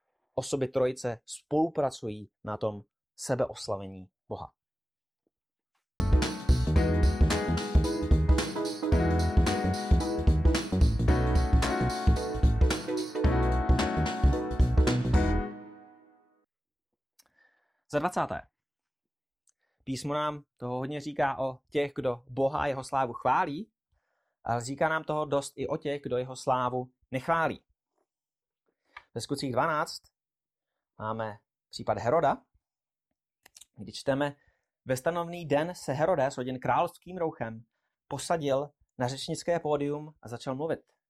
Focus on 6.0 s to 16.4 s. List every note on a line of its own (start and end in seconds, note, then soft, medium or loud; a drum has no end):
6.00 6.17 F#1 loud
6.00 6.77 A3 medium
6.00 6.77 C#4 medium
6.00 6.77 D#4 medium
6.00 6.77 F#4 loud
6.00 6.19 A4 loud
6.12 6.25 D#4 medium
6.12 6.25 F#4 medium
6.12 6.25 A4 medium
6.12 6.25 B4 medium
6.12 kick loud
6.12 closed hi-hat soft
6.22 snare loud
6.22 clap medium
6.22 tambourine loud
6.39 closed hi-hat medium
6.49 6.63 B1 medium
6.49 kick loud
6.49 open hi-hat medium
6.49 tambourine medium
6.67 6.74 D#2 medium
6.67 closed hi-hat medium
6.76 7.12 E2 loud
6.76 7.17 G#3 loud
6.76 7.18 B3 medium
6.76 7.01 D#4 medium
6.76 7.18 D#4 medium
6.76 7.01 E4 medium
6.76 7.18 F#4 loud
6.76 7.02 G#4 medium
6.76 7.02 B4 loud
6.76 kick loud
6.76 closed hi-hat medium
6.76 tambourine medium
6.94 closed hi-hat medium
7.03 kick loud
7.03 closed hi-hat medium
7.03 tambourine medium
7.21 7.28 D#2 medium
7.21 kick medium
7.21 closed hi-hat soft
7.30 7.38 E2 soft
7.30 8.07 G#3 medium
7.30 8.08 B3 medium
7.30 8.08 D#4 medium
7.30 8.08 G#4 medium
7.30 snare loud
7.30 clap loud
7.30 tambourine medium
7.48 7.56 E2 medium
7.48 closed hi-hat soft
7.57 snare medium
7.57 open hi-hat medium
7.57 tambourine medium
7.75 7.83 D#2 medium
7.75 kick medium
7.75 closed hi-hat medium
7.84 8.03 D#4 medium
7.84 8.03 E4 medium
7.84 8.03 G#4 medium
7.84 8.03 B4 medium
7.84 closed hi-hat medium
7.84 tambourine medium
8.02 8.06 D#2 soft
8.02 closed hi-hat soft
8.11 8.26 D#2 loud
8.11 kick medium
8.11 closed hi-hat medium
8.28 8.41 D#4 medium
8.28 8.41 E4 medium
8.28 8.41 G#4 medium
8.28 8.41 B4 medium
8.28 kick loud
8.28 closed hi-hat soft
8.38 snare loud
8.38 clap medium
8.38 tambourine loud
8.55 8.68 D#4 medium
8.55 8.68 E4 medium
8.55 8.68 G#4 medium
8.55 8.68 B4 medium
8.55 closed hi-hat medium
8.65 closed hi-hat medium
8.65 tambourine medium
8.82 8.91 D#4 medium
8.82 8.91 E4 medium
8.82 8.91 G#4 medium
8.82 8.91 B4 medium
8.82 closed hi-hat medium
8.92 9.29 E2 loud
8.92 9.34 G#3 medium
8.92 9.34 B3 medium
8.92 9.17 D#4 medium
8.92 9.34 D#4 medium
8.92 9.18 E4 medium
8.92 9.01 E4 medium
8.92 9.18 G#4 medium
8.92 9.18 B4 loud
8.92 kick loud
8.92 closed hi-hat medium
8.92 tambourine medium
9.00 9.37 F#4 loud
9.10 closed hi-hat medium
9.19 closed hi-hat medium
9.19 tambourine medium
9.37 9.45 E2 medium
9.37 kick medium
9.37 closed hi-hat soft
9.46 9.54 F#2 soft
9.46 10.24 G#3 medium
9.46 10.24 B3 medium
9.46 10.24 D#4 medium
9.46 10.24 F#4 loud
9.46 snare loud
9.46 clap loud
9.46 tambourine loud
9.64 9.72 F#2 medium
9.64 closed hi-hat soft
9.73 open hi-hat medium
9.73 tambourine medium
9.91 9.99 E2 medium
9.91 kick medium
9.91 closed hi-hat soft
10.00 10.19 D#4 medium
10.00 10.20 E4 medium
10.00 10.20 G#4 medium
10.00 10.20 B4 medium
10.00 closed hi-hat medium
10.00 tambourine medium
10.18 10.22 D#2 soft
10.18 closed hi-hat soft
10.27 10.42 D#2 medium
10.27 kick medium
10.27 closed hi-hat medium
10.45 10.57 D#4 medium
10.45 10.57 E4 medium
10.45 10.57 G#4 medium
10.45 10.58 B4 medium
10.45 kick medium
10.45 closed hi-hat soft
10.54 snare loud
10.54 clap medium
10.54 tambourine loud
10.72 10.80 F#2 loud
10.72 closed hi-hat medium
10.81 10.96 A1 medium
10.81 kick loud
10.81 closed hi-hat medium
10.81 tambourine medium
10.99 11.07 A#1 medium
10.99 closed hi-hat soft
11.08 11.45 B1 loud
11.08 11.50 A3 medium
11.08 11.50 C#4 medium
11.08 11.34 D#4 medium
11.08 11.50 D#4 medium
11.08 11.34 F#4 medium
11.08 11.50 F#4 loud
11.08 11.34 A4 medium
11.08 11.34 B4 loud
11.08 kick loud
11.08 closed hi-hat medium
11.08 tambourine medium
11.26 closed hi-hat medium
11.35 kick loud
11.35 closed hi-hat medium
11.35 tambourine medium
11.53 11.61 A1 medium
11.53 kick medium
11.53 closed hi-hat soft
11.62 11.70 B1 soft
11.62 12.40 A3 medium
11.62 12.40 C#4 medium
11.62 12.40 D#4 medium
11.62 11.71 F4 medium
11.62 snare loud
11.62 clap loud
11.62 tambourine medium
11.70 12.44 F#4 loud
11.80 11.88 B1 loud
11.80 closed hi-hat medium
11.89 open hi-hat medium
11.89 tambourine medium
12.07 12.15 A1 loud
12.07 kick loud
12.07 closed hi-hat soft
12.16 12.36 D#4 medium
12.16 12.36 F#4 medium
12.16 12.36 A4 medium
12.16 12.36 B4 medium
12.16 closed hi-hat medium
12.16 tambourine medium
12.34 12.38 A1 soft
12.34 closed hi-hat soft
12.43 12.58 A1 medium
12.43 kick medium
12.43 closed hi-hat medium
12.61 12.73 D#4 medium
12.61 12.73 F#4 medium
12.61 12.74 A4 medium
12.61 12.74 B4 medium
12.61 kick loud
12.61 closed hi-hat soft
12.70 snare loud
12.70 clap medium
12.70 tambourine loud
12.88 13.00 D#4 medium
12.88 13.00 F#4 medium
12.88 13.00 A4 medium
12.88 13.01 B4 medium
12.88 closed hi-hat medium
12.97 closed hi-hat medium
12.97 tambourine medium
13.15 13.23 D#4 medium
13.15 13.23 F#4 medium
13.15 13.23 A4 medium
13.15 13.24 B4 medium
13.15 closed hi-hat soft
13.24 13.61 B1 loud
13.24 13.66 A3 medium
13.24 13.66 C#4 medium
13.24 13.50 D#4 medium
13.24 13.66 D#4 medium
13.24 13.33 E4 medium
13.24 13.50 F#4 medium
13.24 13.50 A4 medium
13.24 13.50 B4 loud
13.24 kick loud
13.24 closed hi-hat medium
13.32 13.70 F#4 loud
13.42 closed hi-hat medium
13.51 closed hi-hat medium
13.69 13.77 B1 loud
13.69 kick medium
13.69 closed hi-hat soft
13.78 13.86 D#2 soft
13.78 14.56 A3 medium
13.78 14.56 C#4 medium
13.78 14.56 D#4 medium
13.78 14.57 F#4 medium
13.78 snare loud
13.78 clap medium
13.96 14.04 D#2 medium
13.96 closed hi-hat soft
14.06 snare medium
14.06 open hi-hat medium
14.23 14.31 C#2 medium
14.23 kick loud
14.23 closed hi-hat medium
14.32 14.52 D#4 medium
14.32 14.52 F#4 medium
14.32 14.52 A4 medium
14.32 14.52 B4 medium
14.32 closed hi-hat medium
14.50 14.54 B1 soft
14.50 closed hi-hat soft
14.60 14.74 B1 medium
14.60 kick medium
14.60 closed hi-hat medium
14.77 14.90 D#4 medium
14.77 14.90 F#4 medium
14.77 14.90 A4 medium
14.77 14.90 B4 medium
14.77 kick loud
14.77 closed hi-hat soft
14.87 15.01 B2 loud
14.87 snare loud
14.87 clap medium
15.04 15.12 B1 loud
15.04 closed hi-hat medium
15.13 15.39 E1 loud
15.13 15.39 G#3 medium
15.13 15.39 B3 medium
15.13 15.35 D#4 medium
15.13 15.39 D#4 medium
15.13 15.35 E4 medium
15.13 15.39 F#4 loud
15.13 15.35 G#4 medium
15.13 15.36 B4 medium
15.13 kick loud
15.13 crash medium